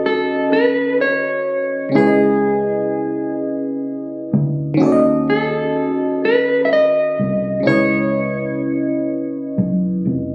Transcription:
Already playing: D#2 D#3 C#4 F#4 A4 D#5
0.06 A4
0.53 B4
1.01 C#5
1.89 C#3 C#4
1.95 C#2 E4 G#4 B4
2.00 C#5
2.07 D#5
3.86 B1
4.33 D2
4.74 D#3 C#4
4.80 D#2 F#4 A4
4.86 D5
4.92 D#5
5.30 A4
6.25 B4
6.65 E5
6.73 D#5
7.19 C2
7.60 C#3 C#4
7.66 C#2 E4 B4 C#5
7.72 D#5
9.58 B1
10.05 F1

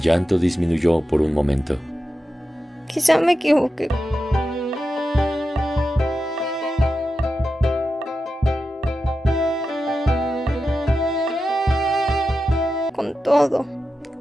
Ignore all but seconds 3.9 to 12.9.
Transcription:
3.90 A3 B4 D5 G5 B5, bombo rim, bombo low
3.96 A4
4.11 B4 D5 B5, bombo low
4.32 G4 B4 D5 G5 B5, bombo low
4.36 B3 B4
4.73 D4 B4 D5 G5 B5, bombo rim
4.96 B4 D5 B5
5.15 G4 B4 D5 G5 B5, bombo low
5.56 B4 D5 G5 B5, bombo rim, bombo low
5.60 D4
5.76 B4 D5 B5, bombo low
5.96 E4 G4 C5 E5 G5, bombo low
6.02 E4 E5
6.38 E4 C5 E5, bombo rim
6.42 G5
6.62 E4 C5 G5
6.78 E4 G4 C5 E5 G5, bombo low
7.19 E5, bombo rim, bombo low
7.23 E4 C5 G5
7.39 bombo low
7.44 E4 C5 G5
7.61 E4 G4 C5 E5 G5, bombo low
8.02 E4, bombo rim
8.06 C5 E5 G5
8.26 E4 C5 G5
8.43 E4 G4 E5 G5, bombo low
8.47 C5
8.83 E4 C5 E5 G5, bombo rim, bombo low
9.04 E4 C5 G5, bombo low
9.25 E4 G4 B4 E5 G5, bombo low
9.64 D5 E5, bombo rim
9.68 D4 E4 B4 G5
9.87 E4 B4 G5
10.06 B3 E4 G4 B4 E5 G5, bombo low
10.47 D4 E4 B4 D5 E5 G5, bombo rim, bombo low
10.53 B3 B4
10.60 D4 D5
10.67 E4 B4 G5, bombo low
10.87 E4 G4 B4 E5 G5, bombo low
10.92 E4
11.27 E4 G4 B4 E5 G5, bombo rim
11.49 E4 B4 G5
11.67 E4 G4 B4 E5 G5, bombo low
12.08 E4 B4 E5 G5, bombo rim, bombo low
12.29 E4 B4 G5, bombo low
12.48 E4 G4 B4 E5 G5, bombo low

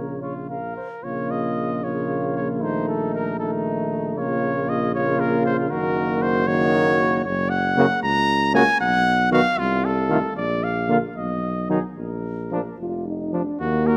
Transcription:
Already playing: A#1 C#3 A#3 A#4 C#5
0.21 F4 C#5
0.49 A#4 F5
0.76 C5
1.03 A#1 C#3 A#3 F4 C#5
1.30 D#5
1.84 C#3 A#3 F4 C#5
2.37 C#5
2.62 D#3 A3 D#4 C5
2.88 A4
3.14 A#4
3.39 D#3 A3 D#4 A4
4.18 A#1 C#3 A#3 F4 C#5
4.69 D#5
4.94 C#3 A#3 F4 C#5
5.20 A#4
5.45 C5
5.70 F#1 D#3 A#3 F#4 A#4
6.22 C5
6.47 D#3 A#3 F#4 C#5
7.25 F#1 C#5
7.50 F#5
7.77 C#3 A#3 F#4
8.02 C#2 A#5
8.53 C#3 A#3 F#4 G#5
8.80 B1 F#5
9.31 D#3 B3 F#4 F5
9.58 C2 F4
9.85 A4
10.10 D#3 A3 F4
10.36 A#1 D5
10.63 F5
10.89 D3 A#3 F4
11.16 B1 D#5
11.70 D#3 F#3 D#4 G#4
11.97 A#1 A#4
12.51 F3 A#3 D4
12.78 F1 F4
13.07 D#4
13.33 F3 D4
13.60 D#2 A#3 F#4
13.86 A#3 F#4 A#4

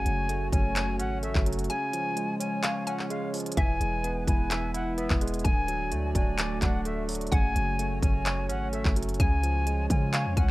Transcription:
Already playing: C#3 A3 F#4 C#5 F#5 G#5
0.06 F#1 F#3, closed hi-hat
0.29 A3, closed hi-hat
0.52 F#1 C#4 G#5, kick, closed hi-hat
0.76 C#5, clap, closed hi-hat
0.99 G#1 C#4 F#5, closed hi-hat
1.23 A3 E5, closed hi-hat
1.35 F#1, kick, clap
1.46 F#3, closed hi-hat
1.53 closed hi-hat
1.59 closed hi-hat
1.64 closed hi-hat
1.70 C#3 G#3 F4 C#5 G#5, closed hi-hat
1.93 F3, closed hi-hat
2.17 G#3, closed hi-hat
2.40 C#4 G#5, closed hi-hat
2.63 C#5 F5, clap, closed hi-hat
2.87 C#4 F#5 G#5, closed hi-hat
2.99 clap
3.10 G#3 F5, closed hi-hat
3.34 F3, closed hi-hat, open hi-hat
3.40 closed hi-hat
3.46 closed hi-hat
3.52 closed hi-hat
3.57 E1 E3 E4 B4 E5 G#5, kick, closed hi-hat
3.81 E1 G#3, closed hi-hat
4.04 B3, closed hi-hat
4.27 E1 E4 G#5, kick, closed hi-hat
4.51 E5, clap, closed hi-hat
4.74 E4 F#5, closed hi-hat
4.98 B3 E5, closed hi-hat
5.10 E1, kick, clap
5.21 G#3, closed hi-hat
5.28 closed hi-hat
5.34 closed hi-hat
5.39 closed hi-hat
5.44 D1 D3 A3 F#4 D5 G#5, kick, closed hi-hat
5.68 F#3, closed hi-hat
5.92 D2 A3, closed hi-hat
6.15 D1 D4 G#5, kick, closed hi-hat
6.38 D5, clap, closed hi-hat
6.62 D1 D4 F#5, kick, clap, closed hi-hat
6.85 A3 E5, closed hi-hat
7.09 F#3, closed hi-hat, open hi-hat
7.15 closed hi-hat
7.21 closed hi-hat
7.27 closed hi-hat
7.32 F#1 C#3 F#4 C#5 F#5 G#5, kick, closed hi-hat
7.55 F#1 F#3, closed hi-hat
7.79 A3, closed hi-hat
8.02 F#1 C#4 G#5, kick, closed hi-hat
8.26 C#5, clap, closed hi-hat
8.49 G#1 C#4 F#5, closed hi-hat
8.73 A3 E5, closed hi-hat
8.85 F#1, kick, clap
8.96 F#3, closed hi-hat
9.03 closed hi-hat
9.09 closed hi-hat
9.14 closed hi-hat
9.20 C#2 C#3 G#3 F4 C#5 G#5, kick, closed hi-hat
9.43 F3, closed hi-hat
9.67 G#3, closed hi-hat
9.90 C#3 C#4 G#5, kick, closed hi-hat
10.13 C#5 F5, clap, closed hi-hat
10.26 F2
10.37 C#2 C#4 F#5 G#5, kick, closed hi-hat

